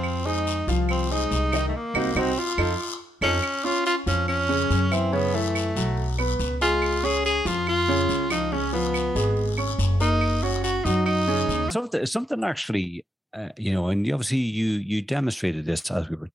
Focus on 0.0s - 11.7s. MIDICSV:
0, 0, Header, 1, 5, 480
1, 0, Start_track
1, 0, Tempo, 424028
1, 43, Time_signature, 4, 2, 24, 8
1, 13248, End_track
2, 0, Start_track
2, 0, Title_t, "Grand piano"
2, 0, Program_c, 0, 0
2, 0, Note_on_c, 0, 53, 78
2, 0, Note_on_c, 0, 65, 80
2, 0, Note_on_c, 0, 77, 78
2, 197, Note_off_c, 0, 53, 0
2, 198, Note_off_c, 0, 65, 0
2, 201, Note_off_c, 0, 77, 0
2, 285, Note_on_c, 0, 56, 72
2, 288, Note_on_c, 0, 68, 73
2, 294, Note_on_c, 0, 72, 71
2, 679, Note_off_c, 0, 56, 0
2, 681, Note_off_c, 0, 68, 0
2, 684, Note_off_c, 0, 72, 0
2, 772, Note_on_c, 0, 53, 82
2, 775, Note_on_c, 0, 65, 78
2, 778, Note_on_c, 0, 77, 80
2, 1163, Note_off_c, 0, 53, 0
2, 1165, Note_off_c, 0, 65, 0
2, 1167, Note_off_c, 0, 77, 0
2, 1253, Note_on_c, 0, 56, 72
2, 1257, Note_on_c, 0, 68, 74
2, 1261, Note_on_c, 0, 72, 67
2, 1644, Note_off_c, 0, 56, 0
2, 1647, Note_off_c, 0, 68, 0
2, 1649, Note_off_c, 0, 72, 0
2, 1734, Note_on_c, 0, 51, 79
2, 1736, Note_on_c, 0, 63, 80
2, 1740, Note_on_c, 0, 75, 81
2, 1928, Note_off_c, 0, 51, 0
2, 1929, Note_off_c, 0, 63, 0
2, 1931, Note_off_c, 0, 75, 0
2, 2210, Note_on_c, 0, 60, 89
2, 2210, Note_on_c, 0, 66, 88
2, 2211, Note_on_c, 0, 63, 89
2, 2362, Note_off_c, 0, 60, 0
2, 2362, Note_off_c, 0, 66, 0
2, 2363, Note_off_c, 0, 63, 0
2, 2446, Note_on_c, 0, 60, 92
2, 2447, Note_on_c, 0, 63, 91
2, 2448, Note_on_c, 0, 66, 93
2, 2600, Note_off_c, 0, 60, 0
2, 2601, Note_off_c, 0, 63, 0
2, 2601, Note_off_c, 0, 66, 0
2, 2925, Note_on_c, 0, 65, 89
2, 2925, Note_on_c, 0, 69, 86
2, 2926, Note_on_c, 0, 63, 84
2, 3080, Note_off_c, 0, 63, 0
2, 3080, Note_off_c, 0, 65, 0
2, 3080, Note_off_c, 0, 69, 0
2, 3644, Note_on_c, 0, 65, 85
2, 3647, Note_on_c, 0, 63, 84
2, 3647, Note_on_c, 0, 69, 88
2, 3799, Note_off_c, 0, 65, 0
2, 3801, Note_off_c, 0, 63, 0
2, 3801, Note_off_c, 0, 69, 0
2, 4123, Note_on_c, 0, 61, 77
2, 4127, Note_on_c, 0, 73, 68
2, 4131, Note_on_c, 0, 85, 73
2, 4519, Note_off_c, 0, 61, 0
2, 4521, Note_off_c, 0, 73, 0
2, 4523, Note_off_c, 0, 85, 0
2, 4602, Note_on_c, 0, 53, 75
2, 4604, Note_on_c, 0, 65, 70
2, 4609, Note_on_c, 0, 77, 72
2, 4998, Note_off_c, 0, 53, 0
2, 4999, Note_off_c, 0, 65, 0
2, 5002, Note_off_c, 0, 77, 0
2, 5082, Note_on_c, 0, 61, 79
2, 5083, Note_on_c, 0, 49, 84
2, 5088, Note_on_c, 0, 73, 84
2, 5478, Note_off_c, 0, 49, 0
2, 5478, Note_off_c, 0, 61, 0
2, 5482, Note_off_c, 0, 73, 0
2, 5559, Note_on_c, 0, 52, 72
2, 5564, Note_on_c, 0, 64, 72
2, 5567, Note_on_c, 0, 76, 68
2, 5760, Note_off_c, 0, 52, 0
2, 5762, Note_off_c, 0, 64, 0
2, 5764, Note_off_c, 0, 76, 0
2, 5800, Note_on_c, 0, 49, 82
2, 5802, Note_on_c, 0, 61, 86
2, 5806, Note_on_c, 0, 73, 80
2, 6000, Note_off_c, 0, 49, 0
2, 6001, Note_off_c, 0, 61, 0
2, 6003, Note_off_c, 0, 73, 0
2, 6040, Note_on_c, 0, 52, 69
2, 6045, Note_on_c, 0, 64, 76
2, 6048, Note_on_c, 0, 76, 75
2, 6436, Note_off_c, 0, 52, 0
2, 6439, Note_off_c, 0, 64, 0
2, 6441, Note_off_c, 0, 76, 0
2, 6523, Note_on_c, 0, 54, 73
2, 6524, Note_on_c, 0, 66, 78
2, 6529, Note_on_c, 0, 78, 75
2, 6918, Note_off_c, 0, 54, 0
2, 6919, Note_off_c, 0, 66, 0
2, 6921, Note_off_c, 0, 78, 0
2, 7001, Note_on_c, 0, 59, 73
2, 7006, Note_on_c, 0, 83, 75
2, 7007, Note_on_c, 0, 71, 74
2, 7396, Note_off_c, 0, 59, 0
2, 7400, Note_off_c, 0, 71, 0
2, 7400, Note_off_c, 0, 83, 0
2, 7484, Note_on_c, 0, 56, 78
2, 7486, Note_on_c, 0, 68, 74
2, 7489, Note_on_c, 0, 80, 72
2, 7878, Note_off_c, 0, 56, 0
2, 7879, Note_off_c, 0, 68, 0
2, 7881, Note_off_c, 0, 80, 0
2, 7960, Note_on_c, 0, 61, 74
2, 7965, Note_on_c, 0, 73, 78
2, 7966, Note_on_c, 0, 85, 76
2, 8355, Note_off_c, 0, 61, 0
2, 8358, Note_off_c, 0, 73, 0
2, 8359, Note_off_c, 0, 85, 0
2, 8436, Note_on_c, 0, 53, 74
2, 8439, Note_on_c, 0, 65, 74
2, 8444, Note_on_c, 0, 77, 72
2, 8833, Note_off_c, 0, 53, 0
2, 8835, Note_off_c, 0, 65, 0
2, 8837, Note_off_c, 0, 77, 0
2, 8920, Note_on_c, 0, 49, 80
2, 8928, Note_on_c, 0, 61, 86
2, 8929, Note_on_c, 0, 73, 85
2, 9315, Note_off_c, 0, 49, 0
2, 9320, Note_off_c, 0, 61, 0
2, 9321, Note_off_c, 0, 73, 0
2, 9401, Note_on_c, 0, 53, 72
2, 9403, Note_on_c, 0, 65, 76
2, 9410, Note_on_c, 0, 77, 73
2, 9599, Note_off_c, 0, 53, 0
2, 9600, Note_off_c, 0, 65, 0
2, 9604, Note_off_c, 0, 77, 0
2, 9645, Note_on_c, 0, 49, 78
2, 9650, Note_on_c, 0, 61, 88
2, 9652, Note_on_c, 0, 73, 81
2, 9841, Note_off_c, 0, 49, 0
2, 9844, Note_off_c, 0, 61, 0
2, 9845, Note_off_c, 0, 73, 0
2, 9880, Note_on_c, 0, 53, 73
2, 9884, Note_on_c, 0, 65, 75
2, 9886, Note_on_c, 0, 77, 73
2, 10275, Note_off_c, 0, 53, 0
2, 10277, Note_off_c, 0, 65, 0
2, 10278, Note_off_c, 0, 77, 0
2, 10363, Note_on_c, 0, 56, 73
2, 10365, Note_on_c, 0, 68, 77
2, 10370, Note_on_c, 0, 80, 71
2, 10756, Note_off_c, 0, 56, 0
2, 10758, Note_off_c, 0, 68, 0
2, 10760, Note_off_c, 0, 80, 0
2, 10843, Note_on_c, 0, 61, 70
2, 10851, Note_on_c, 0, 73, 74
2, 10854, Note_on_c, 0, 85, 74
2, 11236, Note_off_c, 0, 61, 0
2, 11241, Note_off_c, 0, 73, 0
2, 11243, Note_off_c, 0, 85, 0
2, 11322, Note_on_c, 0, 58, 73
2, 11325, Note_on_c, 0, 70, 74
2, 11328, Note_on_c, 0, 82, 70
2, 11716, Note_off_c, 0, 58, 0
2, 11717, Note_off_c, 0, 70, 0
2, 11719, Note_off_c, 0, 82, 0
2, 11806, Note_on_c, 0, 61, 74
2, 11808, Note_on_c, 0, 73, 75
2, 11814, Note_on_c, 0, 85, 74
2, 12198, Note_off_c, 0, 61, 0
2, 12199, Note_off_c, 0, 73, 0
2, 12203, Note_off_c, 0, 85, 0
2, 12291, Note_on_c, 0, 54, 77
2, 12293, Note_on_c, 0, 66, 74
2, 12296, Note_on_c, 0, 78, 73
2, 12681, Note_off_c, 0, 54, 0
2, 12682, Note_off_c, 0, 66, 0
2, 12684, Note_off_c, 0, 78, 0
2, 12763, Note_on_c, 0, 49, 87
2, 12765, Note_on_c, 0, 61, 83
2, 12769, Note_on_c, 0, 73, 86
2, 13156, Note_off_c, 0, 49, 0
2, 13157, Note_off_c, 0, 61, 0
2, 13160, Note_off_c, 0, 73, 0
2, 13248, End_track
3, 0, Start_track
3, 0, Title_t, "Tenor saxophone"
3, 0, Program_c, 1, 66
3, 0, Note_on_c, 1, 60, 93
3, 292, Note_on_c, 1, 63, 95
3, 309, Note_off_c, 1, 60, 0
3, 769, Note_off_c, 1, 63, 0
3, 1022, Note_on_c, 1, 60, 84
3, 1265, Note_on_c, 1, 63, 94
3, 1282, Note_off_c, 1, 60, 0
3, 1893, Note_off_c, 1, 63, 0
3, 1900, Note_on_c, 1, 57, 67
3, 1989, Note_on_c, 1, 58, 87
3, 2006, Note_off_c, 1, 57, 0
3, 2472, Note_on_c, 1, 60, 82
3, 2489, Note_off_c, 1, 58, 0
3, 2701, Note_on_c, 1, 65, 86
3, 2718, Note_off_c, 1, 60, 0
3, 3414, Note_off_c, 1, 65, 0
3, 3655, Note_on_c, 1, 61, 88
3, 4124, Note_on_c, 1, 65, 102
3, 4141, Note_off_c, 1, 61, 0
3, 4366, Note_off_c, 1, 65, 0
3, 4372, Note_on_c, 1, 65, 100
3, 4479, Note_off_c, 1, 65, 0
3, 4613, Note_on_c, 1, 61, 89
3, 4834, Note_off_c, 1, 61, 0
3, 4853, Note_on_c, 1, 61, 102
3, 5582, Note_on_c, 1, 60, 85
3, 5599, Note_off_c, 1, 61, 0
3, 5812, Note_on_c, 1, 59, 92
3, 5829, Note_off_c, 1, 60, 0
3, 6053, Note_on_c, 1, 57, 84
3, 6070, Note_off_c, 1, 59, 0
3, 7009, Note_off_c, 1, 57, 0
3, 7491, Note_on_c, 1, 65, 96
3, 7975, Note_on_c, 1, 68, 102
3, 7992, Note_off_c, 1, 65, 0
3, 8207, Note_off_c, 1, 68, 0
3, 8214, Note_on_c, 1, 68, 106
3, 8456, Note_on_c, 1, 65, 95
3, 8473, Note_off_c, 1, 68, 0
3, 8690, Note_off_c, 1, 65, 0
3, 8698, Note_on_c, 1, 65, 106
3, 9365, Note_off_c, 1, 65, 0
3, 9410, Note_on_c, 1, 63, 82
3, 9644, Note_on_c, 1, 61, 95
3, 9661, Note_off_c, 1, 63, 0
3, 9876, Note_off_c, 1, 61, 0
3, 9883, Note_on_c, 1, 59, 84
3, 10797, Note_off_c, 1, 59, 0
3, 11328, Note_on_c, 1, 63, 93
3, 11803, Note_on_c, 1, 66, 92
3, 11820, Note_off_c, 1, 63, 0
3, 12035, Note_off_c, 1, 66, 0
3, 12042, Note_on_c, 1, 66, 98
3, 12276, Note_on_c, 1, 63, 87
3, 12293, Note_off_c, 1, 66, 0
3, 12506, Note_off_c, 1, 63, 0
3, 12512, Note_on_c, 1, 63, 99
3, 13248, Note_off_c, 1, 63, 0
3, 13248, End_track
4, 0, Start_track
4, 0, Title_t, "Upright bass"
4, 0, Program_c, 2, 32
4, 0, Note_on_c, 2, 41, 86
4, 691, Note_off_c, 2, 41, 0
4, 760, Note_on_c, 2, 36, 85
4, 1438, Note_off_c, 2, 36, 0
4, 1481, Note_on_c, 2, 36, 89
4, 1930, Note_off_c, 2, 36, 0
4, 2197, Note_on_c, 2, 36, 87
4, 2380, Note_off_c, 2, 36, 0
4, 2436, Note_on_c, 2, 36, 97
4, 2620, Note_off_c, 2, 36, 0
4, 2917, Note_on_c, 2, 41, 87
4, 3100, Note_off_c, 2, 41, 0
4, 3636, Note_on_c, 2, 41, 94
4, 3820, Note_off_c, 2, 41, 0
4, 4600, Note_on_c, 2, 41, 88
4, 5279, Note_off_c, 2, 41, 0
4, 5320, Note_on_c, 2, 42, 85
4, 6454, Note_off_c, 2, 42, 0
4, 6519, Note_on_c, 2, 35, 90
4, 7197, Note_off_c, 2, 35, 0
4, 7238, Note_on_c, 2, 37, 86
4, 8372, Note_off_c, 2, 37, 0
4, 8437, Note_on_c, 2, 41, 92
4, 9115, Note_off_c, 2, 41, 0
4, 9157, Note_on_c, 2, 37, 88
4, 10290, Note_off_c, 2, 37, 0
4, 10358, Note_on_c, 2, 32, 90
4, 11035, Note_off_c, 2, 32, 0
4, 11076, Note_on_c, 2, 30, 85
4, 12209, Note_off_c, 2, 30, 0
4, 12282, Note_on_c, 2, 42, 88
4, 12957, Note_off_c, 2, 42, 0
4, 12998, Note_on_c, 2, 39, 89
4, 13248, Note_off_c, 2, 39, 0
4, 13248, End_track
5, 0, Start_track
5, 0, Title_t, "Drums"
5, 40, Note_on_c, 9, 75, 66
5, 48, Note_on_c, 9, 74, 65
5, 153, Note_off_c, 9, 75, 0
5, 162, Note_off_c, 9, 74, 0
5, 532, Note_on_c, 9, 73, 71
5, 645, Note_off_c, 9, 73, 0
5, 770, Note_on_c, 9, 73, 71
5, 883, Note_off_c, 9, 73, 0
5, 1005, Note_on_c, 9, 75, 65
5, 1007, Note_on_c, 9, 74, 68
5, 1118, Note_off_c, 9, 75, 0
5, 1120, Note_off_c, 9, 74, 0
5, 1489, Note_on_c, 9, 73, 66
5, 1602, Note_off_c, 9, 73, 0
5, 1725, Note_on_c, 9, 75, 69
5, 1730, Note_on_c, 9, 73, 66
5, 1838, Note_off_c, 9, 75, 0
5, 1843, Note_off_c, 9, 73, 0
5, 2206, Note_on_c, 9, 75, 95
5, 2214, Note_on_c, 9, 74, 88
5, 2319, Note_off_c, 9, 75, 0
5, 2327, Note_off_c, 9, 74, 0
5, 2450, Note_on_c, 9, 75, 98
5, 2451, Note_on_c, 9, 74, 88
5, 2563, Note_off_c, 9, 75, 0
5, 2564, Note_off_c, 9, 74, 0
5, 2922, Note_on_c, 9, 75, 94
5, 2932, Note_on_c, 9, 74, 91
5, 3035, Note_off_c, 9, 75, 0
5, 3045, Note_off_c, 9, 74, 0
5, 3646, Note_on_c, 9, 75, 92
5, 3651, Note_on_c, 9, 74, 93
5, 3759, Note_off_c, 9, 75, 0
5, 3764, Note_off_c, 9, 74, 0
5, 3883, Note_on_c, 9, 75, 66
5, 3888, Note_on_c, 9, 74, 66
5, 3996, Note_off_c, 9, 75, 0
5, 4001, Note_off_c, 9, 74, 0
5, 4367, Note_on_c, 9, 73, 69
5, 4480, Note_off_c, 9, 73, 0
5, 4609, Note_on_c, 9, 73, 71
5, 4723, Note_off_c, 9, 73, 0
5, 4846, Note_on_c, 9, 74, 70
5, 4847, Note_on_c, 9, 75, 64
5, 4960, Note_off_c, 9, 74, 0
5, 4961, Note_off_c, 9, 75, 0
5, 5327, Note_on_c, 9, 73, 71
5, 5440, Note_off_c, 9, 73, 0
5, 5566, Note_on_c, 9, 75, 68
5, 5568, Note_on_c, 9, 73, 67
5, 5679, Note_off_c, 9, 75, 0
5, 5681, Note_off_c, 9, 73, 0
5, 5810, Note_on_c, 9, 74, 73
5, 5924, Note_off_c, 9, 74, 0
5, 6285, Note_on_c, 9, 75, 64
5, 6290, Note_on_c, 9, 73, 70
5, 6398, Note_off_c, 9, 75, 0
5, 6403, Note_off_c, 9, 73, 0
5, 6525, Note_on_c, 9, 73, 71
5, 6638, Note_off_c, 9, 73, 0
5, 6763, Note_on_c, 9, 74, 66
5, 6876, Note_off_c, 9, 74, 0
5, 7001, Note_on_c, 9, 75, 66
5, 7115, Note_off_c, 9, 75, 0
5, 7239, Note_on_c, 9, 73, 70
5, 7352, Note_off_c, 9, 73, 0
5, 7486, Note_on_c, 9, 73, 68
5, 7599, Note_off_c, 9, 73, 0
5, 7719, Note_on_c, 9, 75, 70
5, 7723, Note_on_c, 9, 74, 71
5, 7832, Note_off_c, 9, 75, 0
5, 7836, Note_off_c, 9, 74, 0
5, 8206, Note_on_c, 9, 73, 70
5, 8320, Note_off_c, 9, 73, 0
5, 8445, Note_on_c, 9, 73, 77
5, 8558, Note_off_c, 9, 73, 0
5, 8683, Note_on_c, 9, 75, 63
5, 8685, Note_on_c, 9, 74, 68
5, 8796, Note_off_c, 9, 75, 0
5, 8798, Note_off_c, 9, 74, 0
5, 9160, Note_on_c, 9, 73, 72
5, 9273, Note_off_c, 9, 73, 0
5, 9400, Note_on_c, 9, 73, 70
5, 9400, Note_on_c, 9, 75, 71
5, 9513, Note_off_c, 9, 73, 0
5, 9513, Note_off_c, 9, 75, 0
5, 9645, Note_on_c, 9, 74, 69
5, 9759, Note_off_c, 9, 74, 0
5, 10122, Note_on_c, 9, 75, 66
5, 10124, Note_on_c, 9, 73, 71
5, 10235, Note_off_c, 9, 75, 0
5, 10237, Note_off_c, 9, 73, 0
5, 10369, Note_on_c, 9, 73, 69
5, 10482, Note_off_c, 9, 73, 0
5, 10605, Note_on_c, 9, 74, 68
5, 10719, Note_off_c, 9, 74, 0
5, 10838, Note_on_c, 9, 75, 64
5, 10952, Note_off_c, 9, 75, 0
5, 11084, Note_on_c, 9, 73, 72
5, 11198, Note_off_c, 9, 73, 0
5, 11324, Note_on_c, 9, 73, 68
5, 11437, Note_off_c, 9, 73, 0
5, 11561, Note_on_c, 9, 75, 67
5, 11564, Note_on_c, 9, 74, 72
5, 11674, Note_off_c, 9, 75, 0
5, 11677, Note_off_c, 9, 74, 0
5, 12044, Note_on_c, 9, 73, 71
5, 12157, Note_off_c, 9, 73, 0
5, 12289, Note_on_c, 9, 73, 75
5, 12402, Note_off_c, 9, 73, 0
5, 12523, Note_on_c, 9, 75, 65
5, 12524, Note_on_c, 9, 74, 68
5, 12636, Note_off_c, 9, 75, 0
5, 12638, Note_off_c, 9, 74, 0
5, 13010, Note_on_c, 9, 73, 69
5, 13124, Note_off_c, 9, 73, 0
5, 13248, End_track
0, 0, End_of_file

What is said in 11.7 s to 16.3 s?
something something actually uh, you know, and obviously you you demonstrated this as we were